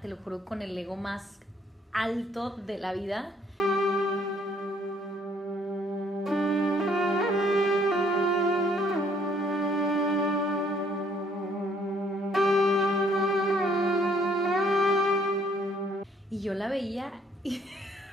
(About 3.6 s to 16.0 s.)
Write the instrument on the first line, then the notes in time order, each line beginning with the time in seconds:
horsehead fiddle
Already playing: G3 G4
4.40 G3
6.26 D4
6.79 G4
6.87 F4
7.22 A#4
7.30 G4
7.92 F4
8.78 G4
8.97 D4
9.97 G3
12.34 G4
13.11 G4
13.50 F4
14.45 G4
15.50 G3